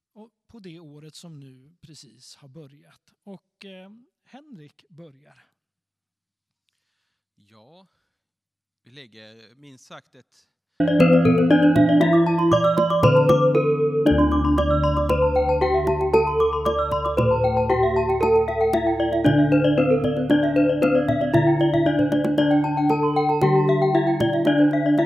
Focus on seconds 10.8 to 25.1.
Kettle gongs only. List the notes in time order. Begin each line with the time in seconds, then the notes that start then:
10.99 E3
11.50 E4
12.00 E4
12.51 E4
13.03 D3
13.55 E4
14.05 D4
14.11 D2
14.57 E4
15.61 E4
16.14 A4
16.66 E4
17.18 A2
17.71 E4
18.22 A4
18.74 E4
19.26 D3
19.78 E4
20.30 D4
20.81 E4
21.34 D3
21.85 E4
22.38 D4
22.89 E4
23.42 D3
23.94 E4
24.46 D4
24.98 E4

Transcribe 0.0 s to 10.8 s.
på det året som nu precis har börjat. Och Henrik börjar. Ja, vi lägger minst sagt ett